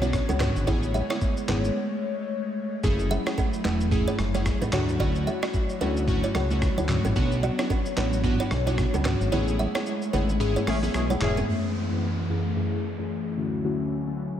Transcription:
Already playing: B1 D3 B3 C#5
0.01 B3 C#4 D4 E4 F#4 C#5, high conga, shaker
0.13 kick, cross-stick, shaker
0.29 C#2 C#4 A4, high conga, shaker
0.40 B3 C#4 D4 F#4 B4, cross-stick, clap, mid tom, low conga, shaker
0.56 G#1, shaker
0.67 A1 G#3 A3 B3 C#4 E4 G#4 C#5, kick, low conga, shaker
0.83 shaker
0.94 G#4 E5, high conga, shaker
1.10 B3 C#4 E4 G#4 C#5, cross-stick, shaker
1.21 kick, shaker
1.37 shaker
1.48 G#1 B3 C#4 D4 E4 G#4 B4, clap, high conga, low conga, shaker
1.64 shaker
2.83 F#1 F#3 A3 C#4 E4 G#4, kick, low conga, shaker
2.99 shaker
3.11 G#4 E5, high conga, shaker
3.26 A3 C#4 E4 G#4 C#5, cross-stick, shaker
3.38 C#4 A4, kick, shaker
3.53 shaker
3.64 E1 A3 C#4 D4 E4 G#4 B4, clap, high conga, shaker
3.81 shaker
3.91 A3 C#4 E4 G#4, kick, mid tom, shaker
4.07 E4 C#5, shaker
4.19 F#1, cross-stick, high conga, shaker
4.34 A3 C#4 E4 G#4 C#5, high conga, shaker
4.46 kick, cross-stick, shaker
4.61 A1 D4 B4, high conga, shaker
4.72 D2 F#3 A3 C#4 E4 F#4 C#5, cross-stick, clap, mid tom, low conga, shaker
4.89 shaker
4.99 A3 C#4 E4 F#4 D5, kick, low conga, shaker
5.16 shaker
5.27 G#4 E5, high conga, shaker
5.42 A3 C#4 E4 F#4 D5, cross-stick, shaker
5.54 kick, shaker
5.69 shaker
5.81 D2 A3 C#4 D4 E4 F#4 B4, high conga, shaker
5.97 shaker
6.08 A3 C#4 E4 F#4, kick, mid tom, shaker
6.24 E4 C#5, shaker
6.35 C#2 C#4 A4, cross-stick, high conga, shaker
6.50 A3 C#4 E4 F#4, high conga, shaker
6.62 kick, cross-stick, shaker
6.78 D2 E4 C#5, high conga, shaker
6.89 A3 C#4 E4 F#4, cross-stick, clap, mid tom, low conga, shaker
7.05 A1 C#4 A4, shaker
7.16 B1 B3 C#4 D4 F#4, kick, low conga, shaker
7.32 shaker
7.43 F#4 D5, high conga, shaker
7.58 B3 C#4 D4 E4 F#4 C#5, cross-stick, shaker
7.70 C#4 A4, kick, shaker
7.86 shaker
7.97 A1 B3 C#4 D4 F#4 B4, clap, high conga, shaker
8.13 shaker
8.24 B3 C#4 D4 F#4, kick, mid tom, shaker
8.40 E4 C#5, shaker
8.51 B1, cross-stick, high conga, shaker
8.66 B3 C#4 D4 E4 F#4 C#5, high conga, shaker
8.78 kick, cross-stick, shaker
8.94 C#2 C#4 A4, high conga, shaker
9.05 B3 C#4 D4 F#4 B4, cross-stick, clap, mid tom, low conga, shaker
9.21 G#1, shaker
9.32 A1 G#3 A3 B3 C#4 E4 G#4 C#5, low conga, shaker
9.48 shaker
9.59 G#4 E5, high conga, shaker
9.74 B3 C#4 E4 G#4 C#5, cross-stick, shaker
9.86 shaker
10.02 shaker
10.13 G#1 B3 C#4 D4 E4 G#4 B4, high conga, low conga, shaker
10.29 shaker
10.40 B3 C#4 E4 G#4, mid tom, shaker
10.56 E4 C#5, shaker
10.67 A1 C#4 E4 G#4 A4, cross-stick, open hi-hat, high conga, shaker
10.83 B3 C#4 E4 G#4, high conga, shaker
10.94 B1 C#4 E4 G#4, cross-stick, shaker
11.10 E4 C#5, high conga, shaker
11.21 E1 B3 C#4 E4 G#4, cross-stick, clap, mid tom, low conga, shaker
11.37 C#4 A4, shaker
11.48 F#2 E3 A3 C#4 E4 G#4, downlifter
11.91 F#2 A3 C#4 E4 G#4
12.29 F#2 A3 C#4 E4 G#4
12.56 F#2 A3 C#4 E4 G#4
12.99 F#2 A3 C#4 E4 G#4
13.37 D2 D3 F#3 A3 C#4 E4 F#4
13.64 D3 A3 C#4 E4 F#4
14.07 D3 A3 C#4 E4 F#4

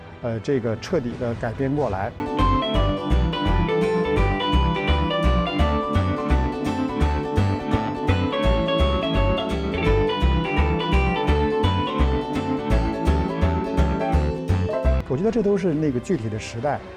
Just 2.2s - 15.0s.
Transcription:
Already playing: D3 B3
2.26 C4 F#4 A4 D5 F#5 A5, muted upright bass stroke
2.38 F#1 D3 A3 C4 F#4 A4 C5 D5 F#5 A5
2.61 A3 C4 F#4 A4 D5 E5 F#5 A5, muted upright bass stroke
2.74 G1 G2 D3 G3 D4 F4 B4 D5 G5 B5
2.97 D4 F4 B4 D5 G5 A5, muted upright bass stroke
3.09 B1 G2 E3 G3 D4 F4 B4 D5 G5 A5
3.32 G2 D3 D4 F4 B4 D5 G5 B5
3.45 F1 G2 E3 G3 D4 F4 B4 D5 G5 A5
3.68 D4 F4 A4 B4 D5 G5 D6, muted upright bass stroke
3.81 B1 G2 F3 G3 D4 F4 B4 D5 G5 A5
4.03 D2 G2 D3 D4 F4 A4 B4 D5 G5 B5
4.16 G1 G2 D3 G3 D4 F4 G4 B4 D5 G5 B5
4.39 D4 F4 B4 D5 B5, muted upright bass stroke
4.52 C2 G2 E3 G3 D4 F4 B4 D5 G5 A5
4.74 G2 D3 D4 F4 G4 B4 D5 G5 D6
4.87 D2 G2 E3 G3 D4 F4 B4 D5 G5 B5
5.10 D4 F4 B4 D5 G5 B5, muted upright bass stroke
5.23 B1 G2 F3 G3 D4 F4 B4 B5
5.46 G2 D3 D4 F4 B4 D5 F5 G5 B5
5.58 D2 D3 A3 C4 F#4 A4 D5 F#5 A5
5.81 C4 F#4 A4 D5 F#5 B5, muted upright bass stroke
5.93 F#2 D3 A3 B3 C4 F#4 A4 D5 F#5 A5
6.16 D3 A3 C4 F#4 A4 D5 F#5 C6, muted upright bass stroke
6.29 C2 D3 A3 B3 C4 F#4 A4 D5 F#5 A5
6.52 C4 F#4 A4 D5 F#5 A5, muted upright bass stroke
6.65 F#2 D3 A3 C4 F#4 A4 D5 F#5 A5
6.88 A2 D3 A3 C4 F#4 A4 D5 F#5 B5
7.00 D2 D3 A3 C4 F#4 A4 D5 F#5 A5
7.23 C4 F#4 A4 D5 F#5 A5, muted upright bass stroke
7.36 G2 D3 A3 B3 C4 F#4 A4 D5 F#5 A5
7.59 D3 A3 C4 F#4 A4 D5 F#5 A5, muted upright bass stroke
7.71 A2 D3 A3 B3 C4 F#4 A4 D5 F#5 A5
7.95 C4 F#4 A4 D5 F#5 A5, muted upright bass stroke
8.07 F#2 D3 A3 C4 F#4 A4 B4 D5 F#5
8.30 D3 A3 C4 F#4 A4 C#5 D5 F#5 A5, muted upright bass stroke
8.42 A1 A2 E3 G3 C#4 E4 A4 C#5 E5 A5
8.65 G3 C#4 E4 A4 C#5 E5 A5
8.78 C#2 A2 E3 F#3 G3 C#4 E4 A4 C#5 E5 A5
9.01 E3 G3 C#4 E4 A4 C#5 E5 A5
9.13 G1 A2 F#3 G3 C#4 E4 A4 C#5 E5 A5
9.37 G3 C#4 E4 A4 C#5 E5 A5, muted upright bass stroke
9.49 C#2 A2 E3 G3 C#4 E4 A4 C#5 E5 A5
9.72 E2 E3 G3 C#4 E4 A4 C#5 E5 A5
9.78 G4
9.83 G1 G2 D3 G3 D4 F4 A4 B4 D5 G5 B5
10.07 D4 F4 B4 D5 G5 B5, muted upright bass stroke
10.20 C2 G2 E3 G3 D4 F4 B4 D5 G5 B5
10.44 G2 D3 D4 F4 G4 B4 D5 G5 B5, muted upright bass stroke
10.56 D2 G2 E3 G3 D4 F4 A4 B4 D5 G5 B5
10.80 D4 F4 B4 D5 G5 B5, muted upright bass stroke
10.92 C2 G2 F3 G3 D4 F4 G4 B4 D5 G5 B5
11.14 G2 D3 D4 F4 A4 B4 D5 G5 B5, muted upright bass stroke
11.27 D2 D3 A3 C4 F#4 A4 D5 F#5 A5
11.50 C4 F#4 A4 D5 F#5 C6, muted upright bass stroke
11.63 F#2 D3 A3 B3 C4 F#4 A4 B4 D5 F#5 A5
11.86 D3 A3 C4 F#4 A4 C5 D5 F#5 A5, muted upright bass stroke
11.98 C2 D3 A3 B3 C4 F#4 A4 D5 F#5 A5
12.21 C4 F#4 A4 D5 F#5 A5, muted upright bass stroke
12.33 F#2 D3 A3 C4 F#4 A4 D5 F#5 A5
12.57 A2 A3 C4 F#4 A4 D5 F#5 A5
12.70 A1 A2 E3 G3 C#4 G4 A4 C#5 E5 A5
12.93 G3 C#4 G4 A4 C#5 E5 A5, muted upright bass stroke
13.05 D2 A2 E3 F#3 G3 C#4 G4 A4 C#5 E5 A5
13.28 A2 E3 G3 C#4 G4 A4 C#5 E5 B5, muted upright bass stroke
13.41 E2 A2 F#3 G3 C#4 G4 A4 C#5 E5 A5
13.64 G3 C#4 G4 A4 C#5 E5 A5, muted upright bass stroke
13.77 C#2 A2 E3 G3 C#4 G4 A4 C#5 E5 A5
13.99 A2 E3 G3 C#4 G4 A4 C#5 E5 G5
14.12 D2 D3 E3 F#3 A3 C4 F#4 A4
14.34 C4 F#4 A4, muted upright bass stroke
14.48 F#2 D3 A3 C4 F#4 A4
14.69 F#4 A4 D#5, muted upright bass stroke
14.73 C4 C5 E5
14.83 C2 A3 C4 F#4 A4 C5 E5

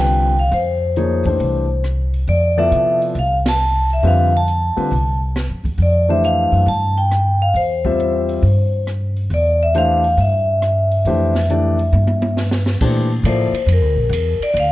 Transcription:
Already playing: C2 D3 G3 C4 F4 B4 G5
0.38 F5, open hi-hat
0.51 F2 C5, open hi-hat
0.96 F3 A#3 D#4 G#4 C#5, closed hi-hat
1.25 E3 A3 D4 G4 C5, kick, open hi-hat
1.40 C2, open hi-hat
1.84 cross-stick, closed hi-hat
2.14 open hi-hat
2.28 F2 D5, open hi-hat
2.57 F3 B3 E4 A4 D5 E5
2.71 C3, closed hi-hat
3.02 open hi-hat
3.15 C2 F5, open hi-hat
3.46 A5, snare, ride
3.90 E5, open hi-hat
4.03 F2 D3 G3 C4 F4 B4, open hi-hat
4.07 F5
4.37 A5
4.48 closed hi-hat
4.77 D3 G3 C4 F4 B4, muted upright bass stroke, open hi-hat
4.91 C2, open hi-hat
5.36 cross-stick, snare, closed hi-hat
5.50 F2
5.64 E2, kick, open hi-hat
5.78 F2, open hi-hat
5.82 D5
6.09 E3 A3 D4 G4 C5 E5
6.24 F5, closed hi-hat
6.52 F#2, open hi-hat
6.66 G2 A5, open hi-hat
6.98 G5
7.11 cross-stick, closed hi-hat
7.42 F5
7.54 E2 C5, open hi-hat
7.85 G3 C4 F4 C5 E5, kick
8.00 closed hi-hat
8.29 open hi-hat
8.42 G2, open hi-hat
8.87 cross-stick, closed hi-hat
9.17 open hi-hat
9.30 E2 D5, open hi-hat
9.63 E5
9.74 E3 A3 D4 G4 C5 F5, closed hi-hat
10.04 open hi-hat
10.17 G2 E5, open hi-hat
10.62 cross-stick, closed hi-hat
10.92 open hi-hat
11.05 F2 E3 A3 D4 G4 C5, open hi-hat
11.35 snare
11.50 E3 A3 D4 G4 D5, closed hi-hat
11.79 open hi-hat
11.93 G2, high tom
12.07 high tom
12.22 high tom
12.37 snare
12.51 snare
12.66 snare
12.81 A#2 E3 A3 D4 G4 C5, kick, crash
13.23 A2 F3 A#3 E4 A4 D5, hi-hat pedal, ride
13.28 C5
13.53 muted upright bass stroke, ride
13.66 F2, ride
13.73 A#4
13.81 D2
13.95 A#1
14.09 E2, hi-hat pedal, ride
14.40 D5, muted upright bass stroke, ride
14.54 D2, ride
14.60 F5

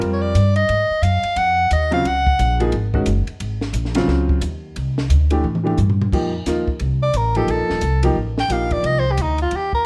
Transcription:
Already playing: G3 C4 F4 A#4
0.01 F2, ride
0.13 C#5
0.21 D5
0.35 G2, hi-hat pedal, ride
0.56 D#5, ride
0.69 G#2, ride
0.90 muted upright bass stroke
1.02 F#2 F5, hi-hat pedal, ride
1.23 muted upright bass stroke, ride
1.36 F2 F#5, ride
1.71 D#2 D#5, hi-hat pedal, ride
1.91 C#3 F#3 C4 F4 F5, ride
2.05 C#2 F#5, ride
2.27 kick
2.39 A#1, hi-hat pedal, ride
2.60 F3 A#3 D#4 G#4, ride
2.72 G#1, ride
2.94 D#3 G#3 C#4 F#4, kick
3.06 F#1, hi-hat pedal, ride
3.27 muted upright bass stroke, ride
3.40 G#1, ride
3.61 snare
3.73 A#1, hi-hat pedal, ride
3.85 snare
3.95 C#3 F#3 C4 F4, snare, ride
4.07 C#2, snare
4.29 kick
4.41 D#2, hi-hat pedal, ride
4.76 C2, ride
4.98 snare
5.09 D2, hi-hat pedal, ride
5.30 E3 A3 D4 G4, ride
5.44 A2, mid tom
5.55 mid tom
5.64 E3 A3 D4 G4, mid tom
5.78 G2, floor tom, hi-hat pedal
5.90 floor tom
6.02 floor tom
6.12 F2 F3 A#3 D#4 G4, kick, crash
6.46 D#2 F3 A#3 D#4 F4, snare, hi-hat pedal, ride
6.68 kick
6.80 C2, ride
7.02 D5
7.14 A1 A#4, hi-hat pedal, ride
7.35 F3 A#3 D#4 G4 A4, ride
7.47 A#1 A4, ride
7.59 F1
7.70 D#1, snare
7.81 C2, hi-hat pedal, ride
8.03 F3 A#3 D#4 G4, ride
8.15 A1
8.38 G5, snare
8.49 A#1 F3 A#3 D#4 G4 F5, hi-hat pedal, ride
8.71 D5, kick, ride
8.83 C2 D#5, ride
8.99 C5
9.12 G4
9.17 D2, hi-hat pedal, ride
9.22 D#4
9.38 F4, ride
9.51 D#2, ride
9.56 G4
9.73 A#4, kick

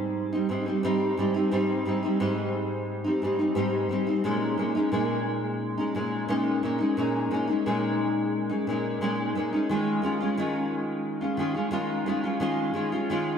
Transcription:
Already playing: G#2 G3 C4 D#4
0.33 G3 C4 D#4
0.49 G#2 G3 C4 D#4
0.66 G3 C4 D#4
0.83 G#2 G3 C4 D#4
1.17 G#2 G3 C4 D#4
1.34 G3 C4 D#4
1.51 G#2 G3 C4 D#4
1.85 G#2 G3 C4 D#4
2.03 G3 C4 D#4
2.20 G#2 G3 C4 D#4
3.04 G3 C4 D#4
3.22 G#2 G3 C4 D#4
3.39 G3 C4 D#4
3.55 G#2 G3 C4 D#4
3.89 G#2 G3 C4 D#4
4.07 G3 C4 D#4
4.24 A#2 G#3 C#4 D#4
4.58 A#2 G#3 C#4 D#4
4.75 G#3 C#4 D#4
4.92 A#2 G#3 C#4 D#4
5.78 G#3 C#4 D#4
5.95 A#2 G#3 C#4 D#4
6.28 A#2 G#3 C#4 D#4
6.63 A#2 G#3 C#4 D#4
6.78 G#3 C#4 D#4
6.97 A#2 G#3 C#4 D#4
7.31 A#2 G#3 C#4 D#4
7.47 G#3 C#4 D#4
7.66 A#2 G#3 C#4 D#4
8.50 G#3 C#4 D#4
8.67 A#2 G#3 C#4 D#4
9.01 A#2 G#3 C#4 D#4
9.35 A#2 G#3 C#4 D#4
9.53 G#3 C#4 D#4
9.69 D#3 G#3 C#4 F4
10.02 D#3 G#3 C#4 F4
10.20 G#3 C#4 F4
10.37 D#3 G#3 C#4 F4
11.21 G#3 C#4 F4
11.37 D#3 G#3 C#4 F4
11.54 G#3 C#4 F4
11.71 D#3 G#3 C#4 F4
12.06 D#3 G#3 C#4 F4
12.24 G#3 C#4 F4
12.40 D#3 G#3 C#4 F4
12.74 D#3 G#3 C#4 F4
12.92 G#3 C#4 F4
13.10 D#3 G#3 C#4 F4

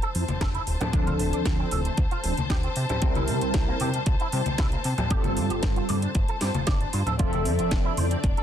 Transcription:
Already playing: C5 A5
0.02 A4, closed hi-hat
0.15 F2 F3 C4 E4 C5, open hi-hat
0.28 F1, closed hi-hat, high conga
0.41 F1 A4, kick, snare, closed hi-hat
0.54 E4, closed hi-hat
0.67 D1, open hi-hat
0.80 A3, closed hi-hat, low conga
0.92 D2 F3 C4 D4 A4, kick, closed hi-hat
1.07 F4, closed hi-hat, high conga
1.19 D1 A3, open hi-hat
1.33 D2 D4, closed hi-hat
1.45 D2, kick, snare, closed hi-hat
1.59 C4
1.71 D1 F3 C4 D4 A4, open hi-hat, high conga
1.85 A3, closed hi-hat
1.97 D2, kick, closed hi-hat
2.11 F4, closed hi-hat
2.24 D1 F3 C4 D4 C5, open hi-hat
2.37 D2, closed hi-hat, high conga
2.50 D2 G4, kick, snare, closed hi-hat
2.63 C4, closed hi-hat
2.76 C3, open hi-hat
2.89 G3, closed hi-hat, low conga
3.01 C2 G3 C4 E4 A#4, kick, closed hi-hat
3.15 E4, closed hi-hat, high conga
3.28 C3 G3, open hi-hat
3.41 C2 C4, closed hi-hat
3.54 C2, kick, snare, closed hi-hat
3.68 A#3
3.80 C3 G3 C4 E4 G4 A#4, open hi-hat, high conga
3.94 G3, closed hi-hat
4.06 C2, kick, closed hi-hat
4.20 E4, closed hi-hat
4.32 C3 G3 C4 E4 C5, open hi-hat
4.46 C2, closed hi-hat, high conga
4.58 C2 E4, kick, snare, closed hi-hat
4.72 A#3, closed hi-hat
4.84 C3, open hi-hat
4.98 G3, closed hi-hat, low conga
5.10 G1 G3 C4 F4 G4 A4, kick, closed hi-hat
5.24 A4, closed hi-hat, high conga
5.37 G2 D4, open hi-hat
5.50 G1 G4, closed hi-hat
5.63 G1, kick, snare, closed hi-hat
5.76 F4, closed hi-hat
5.89 G2 G3 C4 F4 A4 D5, open hi-hat, high conga
6.02 D4, closed hi-hat
6.15 G1, kick, closed hi-hat
6.28 A4, closed hi-hat
6.41 G2 G3 C4 F4 G4 C5, snare, open hi-hat
6.54 G1 F4, closed hi-hat, high conga
6.67 G1 D5, kick, snare, closed hi-hat
6.81 D4, closed hi-hat
6.93 G2 F4, open hi-hat
7.06 A4, closed hi-hat, low conga
7.18 F1 F3 C4 D4 F4 A4 D5 E5, kick, closed hi-hat
7.33 A4, closed hi-hat, high conga
7.45 F2 C4, open hi-hat
7.59 F1 F4, closed hi-hat
7.71 F1, kick, snare, closed hi-hat
7.85 E4
7.97 F2 F3 C4 E4 A4 C5, open hi-hat, high conga
8.11 C4, closed hi-hat
8.24 F1, kick, closed hi-hat
8.37 A4, closed hi-hat

